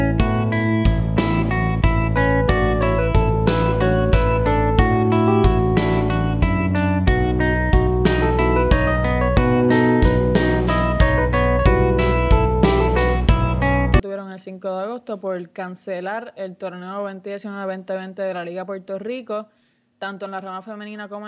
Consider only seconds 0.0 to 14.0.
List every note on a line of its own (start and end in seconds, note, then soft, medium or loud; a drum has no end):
0.00 0.16 A1 medium
0.00 0.20 E4 medium
0.20 0.81 A2 medium
0.20 0.64 A3 soft
0.20 0.64 B3 soft
0.20 0.64 E4 medium
0.20 0.43 F#4 medium
0.20 kick loud
0.20 closed hi-hat medium
0.52 0.98 E4 medium
0.52 closed hi-hat medium
0.85 1.80 A1 medium
0.85 kick medium
0.85 closed hi-hat medium
1.18 1.47 A3 soft
1.18 1.48 B3 soft
1.18 1.41 E4 medium
1.18 1.48 E4 soft
1.18 snare loud
1.18 closed hi-hat medium
1.51 1.74 F#4 medium
1.51 closed hi-hat medium
1.84 2.45 A1 medium
1.84 2.06 E4 medium
1.84 kick medium
1.84 closed hi-hat medium
2.16 2.40 C#4 medium
2.16 2.50 B4 medium
2.16 closed hi-hat medium
2.48 3.11 A1 medium
2.48 2.92 A3 medium
2.48 2.93 D4 soft
2.48 2.72 F#4 medium
2.48 2.93 F#4 medium
2.48 2.83 D5 loud
2.48 kick loud
2.48 closed hi-hat medium
2.81 3.28 E4 medium
2.81 2.98 C#5 medium
2.81 closed hi-hat medium
2.98 3.06 B4 medium
3.14 4.09 A1 medium
3.14 3.45 A4 medium
3.14 kick medium
3.14 closed hi-hat medium
3.47 3.71 E4 medium
3.47 3.81 B4 medium
3.47 snare medium
3.47 closed hi-hat medium
3.80 4.10 A3 soft
3.80 4.10 D4 soft
3.80 4.03 F#4 medium
3.80 4.10 F#4 soft
3.80 4.15 C#5 medium
3.80 closed hi-hat soft
4.13 4.75 A1 medium
4.13 4.36 E4 medium
4.13 4.47 B4 medium
4.13 kick medium
4.13 snare soft
4.13 closed hi-hat medium
4.46 4.69 D4 medium
4.46 4.80 A4 medium
4.46 closed hi-hat soft
4.78 5.40 A2 medium
4.78 5.73 A3 medium
4.78 5.73 D4 soft
4.78 5.02 F#4 medium
4.78 5.43 F#4 medium
4.78 kick loud
4.78 closed hi-hat medium
5.12 5.57 E4 medium
5.12 5.29 E4 medium
5.12 closed hi-hat soft
5.28 5.43 G4 medium
5.44 6.39 A1 medium
5.44 5.76 F#4 medium
5.44 kick medium
5.44 closed hi-hat medium
5.76 6.06 A3 soft
5.76 6.71 D4 medium
5.76 6.00 E4 medium
5.76 6.07 F#4 soft
5.76 snare loud
5.76 closed hi-hat medium
6.10 6.33 F#4 medium
6.10 closed hi-hat medium
6.42 7.04 F#2 medium
6.42 6.65 E4 medium
6.42 kick medium
6.42 closed hi-hat medium
6.75 6.98 D4 medium
6.75 closed hi-hat medium
7.07 7.69 B1 medium
7.07 7.51 B3 soft
7.07 7.51 D#4 soft
7.07 7.30 F#4 medium
7.07 7.51 F#4 medium
7.07 kick loud
7.07 closed hi-hat medium
7.40 7.86 D#4 medium
7.40 closed hi-hat medium
7.73 8.67 B1 medium
7.73 8.24 F#4 medium
7.73 kick medium
7.73 closed hi-hat medium
8.05 8.29 D#4 medium
8.05 snare loud
8.05 closed hi-hat medium
8.22 8.56 A4 medium
8.39 8.68 B3 soft
8.39 8.69 D#4 soft
8.39 8.61 E4 medium
8.39 8.69 F#4 soft
8.39 closed hi-hat medium
8.56 8.73 B4 medium
8.71 9.33 B1 medium
8.71 8.94 D#4 medium
8.71 8.88 C#5 medium
8.71 kick medium
8.71 snare soft
8.71 closed hi-hat medium
8.87 9.18 D#5 medium
9.04 9.27 B3 medium
9.04 closed hi-hat medium
9.21 9.36 C#5 medium
9.37 9.98 B2 loud
9.37 10.35 B3 medium
9.37 10.35 D#4 soft
9.37 9.60 F#4 medium
9.37 10.36 F#4 medium
9.37 9.68 B4 medium
9.37 kick loud
9.37 closed hi-hat medium
9.70 10.15 D#4 medium
9.70 10.01 A4 medium
9.70 snare soft
9.70 closed hi-hat medium
10.02 10.97 B1 medium
10.02 10.34 B4 medium
10.02 kick medium
10.02 snare soft
10.02 closed hi-hat medium
10.35 10.65 B3 soft
10.35 10.58 D#4 medium
10.35 10.65 D#4 soft
10.35 10.65 F#4 soft
10.35 snare loud
10.35 closed hi-hat medium
10.67 10.91 E4 medium
10.67 11.02 D#5 medium
10.67 snare soft
10.67 closed hi-hat medium
11.00 11.62 B1 medium
11.00 11.23 D#4 medium
11.00 11.18 C#5 medium
11.00 kick loud
11.00 snare soft
11.00 closed hi-hat medium
11.18 11.25 B4 medium
11.33 11.56 B3 medium
11.33 11.58 C#5 loud
11.33 closed hi-hat medium
11.59 11.66 C#5 medium
11.65 12.27 B1 medium
11.65 12.09 G3 medium
11.65 12.09 E4 soft
11.65 11.89 F#4 medium
11.65 12.10 F#4 medium
11.65 12.33 B4 medium
11.65 kick loud
11.65 closed hi-hat medium
11.98 12.44 E4 medium
11.98 snare soft
11.98 closed hi-hat medium
12.31 13.25 B1 medium
12.31 12.65 A4 medium
12.31 kick medium
12.31 closed hi-hat medium
12.63 12.87 E4 medium
12.63 12.79 G4 medium
12.63 snare loud
12.63 closed hi-hat medium
12.80 12.95 A4 medium
12.96 13.19 F#4 medium
12.96 13.11 B4 medium
12.96 snare soft
12.96 closed hi-hat medium
13.28 13.90 B1 medium
13.28 13.52 E4 medium
13.28 kick loud
13.28 closed hi-hat medium
13.61 13.85 C#4 medium
13.61 closed hi-hat medium
13.94 14.00 B2 medium
13.94 14.00 G3 medium
13.94 14.00 E4 soft
13.94 14.00 F#4 medium
13.94 14.00 D5 medium
13.94 kick loud
13.94 closed hi-hat medium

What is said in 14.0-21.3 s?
tuvieron el 5 de agosto, por cancelar el torneo 2019-2020 de la Liga Puerto Rico, tanto en la rama femenina como